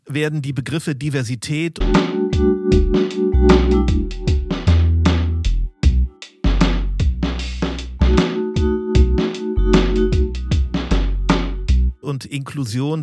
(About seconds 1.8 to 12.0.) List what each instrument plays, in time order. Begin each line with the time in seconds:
Already playing: 808-style bass E1, vibraphone G3 A3 D4
1.80 vibraphone F#4
1.94 snare, closed hi-hat
2.30 vibraphone G3 A3 D4, kick, closed hi-hat
2.35 vibraphone F#4
2.72 808-style bass E1, kick, closed hi-hat
2.94 snare
3.11 closed hi-hat
3.32 808-style bass B1, vibraphone G3 A3 D4 F#4
3.49 snare, closed hi-hat
3.71 vibraphone G3 A3 D4 E4, closed hi-hat
3.88 808-style bass E1, kick, closed hi-hat
4.11 closed hi-hat
4.27 kick, closed hi-hat
4.51 snare
4.67 808-style bass E2, snare, closed hi-hat
5.05 snare, closed hi-hat
5.45 808-style bass E1, closed hi-hat
5.83 808-style bass B1, kick, closed hi-hat
6.22 closed hi-hat
6.44 808-style bass F#1, snare
6.61 snare, closed hi-hat
7.00 808-style bass B1, kick, closed hi-hat
7.23 snare
7.39 open hi-hat
7.62 snare
7.79 closed hi-hat
8.00 808-style bass B1, vibraphone A3 D#4 F#4, snare
8.17 snare, closed hi-hat
8.54 vibraphone A3 D#4, kick, closed hi-hat
8.59 vibraphone F#4
8.95 808-style bass B1, kick, closed hi-hat
9.18 snare
9.34 closed hi-hat
9.56 808-style bass F#1, vibraphone A3 D#4 F#4
9.73 snare, closed hi-hat
9.96 vibraphone A3 D#4 F#4, closed hi-hat
10.12 808-style bass B1, kick, closed hi-hat
10.35 closed hi-hat
10.51 kick, closed hi-hat
10.74 snare
10.91 808-style bass F#1, snare, closed hi-hat
11.29 snare, closed hi-hat
11.68 808-style bass B1, closed hi-hat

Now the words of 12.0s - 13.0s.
und Inklusion